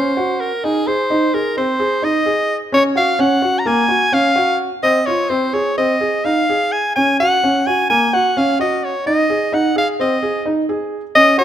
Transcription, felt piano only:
Already playing: C#4
0.17 F#4
0.64 D#4
0.87 G#4
1.10 D#4
1.34 G#4
1.57 C4
1.80 G#4
2.02 D#4
2.26 G#4
2.72 C#4
2.96 F#4
3.19 C#4
3.42 F#4
3.66 A#3
3.89 F#4
4.12 C#4
4.36 F#4
4.83 C4
5.07 F4
5.30 C4
5.53 G#4
5.78 C4
6.01 G#4
6.25 D#4
6.50 G#4
6.96 C#4
7.20 F#4
7.43 C#4
7.67 F#4
7.90 A#3
8.13 F#4
8.37 C#4
8.59 F#4
9.06 D#4
9.30 G#4
9.52 D#4
9.76 G#4
10.00 C4
10.23 G#4
10.46 D#4
10.69 G#4
11.15 C#4
11.38 F#4

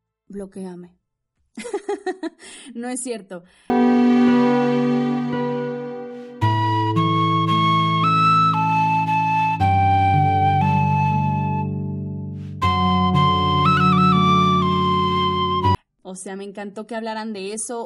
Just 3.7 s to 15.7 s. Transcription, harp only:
Already playing: B3 G4 A4
4.27 B4
5.32 B4
6.42 A2
6.95 E3
7.50 A3
8.02 C#4
9.59 G2
10.12 D3
10.61 G3
11.11 A3
12.63 F#2
13.13 D3
13.64 F#3
14.14 A3
15.64 G2

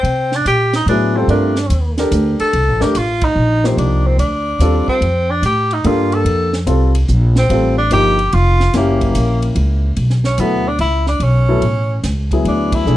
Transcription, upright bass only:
0.03 C3
0.45 A#2
0.86 A2
1.28 G2
1.70 D#2
2.11 D2
2.40 muted upright bass stroke
2.53 C2
2.68 A1
2.81 G1
2.95 A1
3.36 A#1
3.77 C2
4.18 D2
4.59 D#2
4.87 muted upright bass stroke
5.01 F2
5.42 A2
5.84 G2
6.25 F2
6.66 C2
7.09 A#1
7.50 A1
7.91 G1
8.33 F1
8.74 F#1
9.15 A#1
9.56 C#2
9.97 B1
10.38 D2
10.79 C#2
11.20 B1
11.61 A1
12.04 C#2
12.45 D2
12.86 B1

